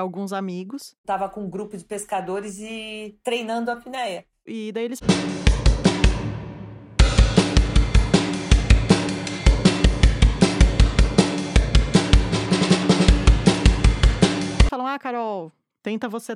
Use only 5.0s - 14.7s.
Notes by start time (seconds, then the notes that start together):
5.09 snare, closed hi-hat
5.28 open hi-hat
5.47 kick, closed hi-hat
5.65 kick, closed hi-hat
5.84 snare, closed hi-hat
6.03 kick, snare, closed hi-hat
6.99 kick, crash, tambourine
7.18 kick, ride
7.36 snare, ride, tambourine
7.57 kick, ride, tambourine
7.75 kick, ride
7.94 kick, ride, tambourine
8.14 snare, ride, tambourine
8.33 open hi-hat, ride, tambourine
8.51 kick, hi-hat pedal, ride, tambourine
8.70 kick, ride
8.89 snare, ride, tambourine
9.09 ride, tambourine
9.27 ride
9.46 kick, ride, tambourine
9.65 snare, ride, tambourine
9.84 kick, open hi-hat, ride, tambourine
10.03 kick, hi-hat pedal, ride, tambourine
10.22 kick, ride
10.41 snare, ride, tambourine
10.61 kick, ride, tambourine
10.80 kick, ride
10.98 kick, ride, tambourine
11.18 snare, ride, tambourine
11.38 open hi-hat, ride, tambourine
11.56 kick, hi-hat pedal, ride, tambourine
11.75 kick, ride
11.94 snare, ride, tambourine
12.13 kick, ride, tambourine
12.33 snare
12.51 snare, tambourine
12.61 snare
12.70 snare, tambourine
12.89 snare, tambourine
13.00 snare
13.08 kick, tambourine, crash
13.27 kick, ride, tambourine
13.46 snare, ride, tambourine
13.65 kick, snare, ride, tambourine
13.84 kick, ride, tambourine
14.03 kick, ride, tambourine
14.22 snare, ride, tambourine
14.41 open hi-hat, ride, tambourine
14.60 kick, hi-hat pedal, ride, tambourine